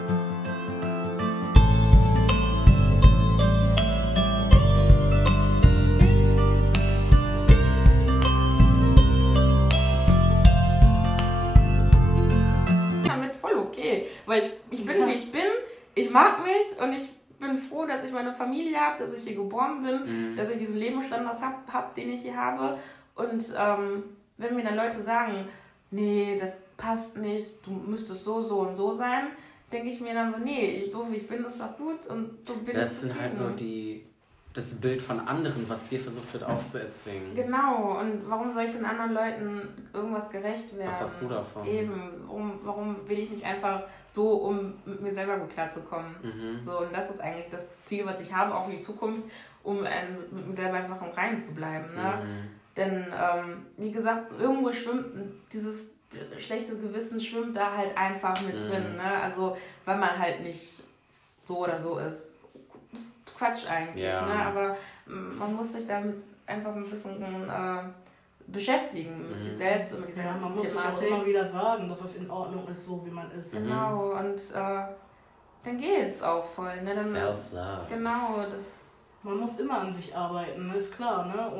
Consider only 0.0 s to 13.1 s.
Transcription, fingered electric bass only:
1.56 2.63 A1 medium
2.67 3.01 G1 medium
3.04 4.48 A1 medium
4.53 5.60 G1 loud
5.64 5.98 F1 medium
6.01 7.45 G1 medium
7.49 8.56 C2 loud
8.60 8.94 A#1 medium
8.97 10.04 C2 medium
10.08 11.52 F1 medium
11.55 11.90 G1 medium
11.93 12.63 F1 medium

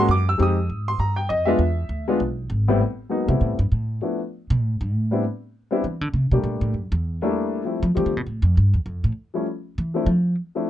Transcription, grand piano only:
0.11 0.28 D6 loud
0.29 0.39 E6 loud
0.38 0.55 G#3 medium
0.38 0.55 C4 medium
0.38 0.55 D#4 medium
0.38 0.56 G4 medium
0.43 0.86 D#6 loud
0.88 0.99 C6 loud
1.00 1.17 A#5 medium
1.16 1.28 G5 medium
1.29 1.47 D#5 loud
1.45 1.58 G#3 medium
1.45 1.58 B3 medium
1.45 1.58 D4 medium
1.45 1.59 F4 loud
1.45 2.15 E5 loud
2.08 2.19 G#3 medium
2.08 2.19 B3 medium
2.08 2.19 D4 medium
2.08 2.19 F4 medium
2.68 2.79 A2 medium
2.68 2.79 G3 medium
2.68 2.79 B3 medium
2.68 2.80 C4 medium
2.68 2.80 E4 medium
3.09 3.27 F#3 medium
3.09 3.27 G#3 medium
3.09 3.27 A#3 medium
3.09 3.27 B3 medium
3.09 3.28 D#4 medium
3.28 3.55 G3 medium
3.28 3.55 A3 soft
3.28 3.55 B3 medium
3.28 3.56 C4 soft
3.28 3.56 E4 medium
4.02 4.18 F3 medium
4.02 4.18 A3 soft
4.02 4.19 B3 soft
4.02 4.19 D4 soft
4.02 4.19 E4 medium
5.11 5.22 G3 medium
5.11 5.22 B3 medium
5.11 5.22 C4 medium
5.11 5.22 D4 medium
5.11 5.22 E4 medium
5.71 5.82 G3 medium
5.71 5.82 B3 medium
5.71 5.82 C4 medium
5.71 5.82 D4 medium
5.71 5.82 E4 medium
6.32 6.71 G3 medium
6.32 6.72 A3 medium
6.32 6.72 A#3 medium
6.32 6.72 D4 soft
6.32 6.72 G4 medium
7.22 7.62 G3 medium
7.22 7.62 A3 medium
7.22 7.62 A#3 medium
7.22 7.62 D4 medium
7.22 7.62 E4 medium
7.65 7.81 F3 medium
7.65 7.81 G3 soft
7.65 7.81 A3 soft
7.65 7.82 C4 soft
7.65 7.82 E4 medium
7.95 8.11 F3 medium
7.95 8.12 G3 medium
7.95 8.12 A3 medium
7.95 8.12 C4 medium
7.95 8.12 G4 medium
9.34 9.44 F3 medium
9.34 9.45 G3 medium
9.34 9.45 A3 medium
9.34 9.45 C#4 medium
9.34 9.45 E4 medium
9.94 10.05 F3 medium
9.94 10.05 A3 medium
9.94 10.05 C4 medium
9.94 10.06 D4 medium
9.94 10.06 E4 medium
10.55 10.65 F3 medium
10.55 10.66 A3 medium
10.55 10.66 C4 medium
10.55 10.66 D4 medium
10.55 10.66 E4 medium

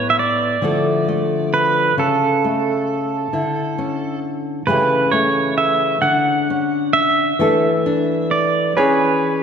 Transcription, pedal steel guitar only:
0.10 0.16 E5 medium
0.19 1.50 D5 medium
1.54 1.95 B4 medium
1.99 4.19 A4 medium
4.67 5.13 B4 medium
5.12 5.54 C#5 medium
5.58 5.99 E5 medium
6.02 6.89 F#5 medium
6.93 8.34 E5 medium
8.31 8.73 D5 medium
8.77 9.42 B4 medium

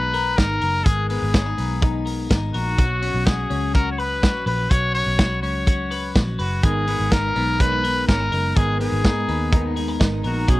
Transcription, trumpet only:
0.00 0.38 B4 loud
0.37 0.86 A#4 medium
0.85 1.08 G#4 loud
1.09 2.02 G#4 medium
2.54 3.27 F#4 medium
3.26 3.74 G#4 medium
3.74 3.90 A#4 medium
3.92 4.01 C#5 medium
3.99 4.47 B4 loud
4.47 4.72 B4 medium
4.71 4.94 C#5 loud
4.94 5.39 C#5 loud
5.42 6.11 C#5 medium
6.39 6.65 F#4 medium
6.64 7.14 G#4 medium
7.12 7.62 A#4 loud
7.60 8.08 B4 loud
8.08 8.58 A#4 medium
8.56 8.80 G#4 loud
8.81 9.73 G#4 medium
10.26 10.51 F#4 medium
10.49 10.60 G#4 medium

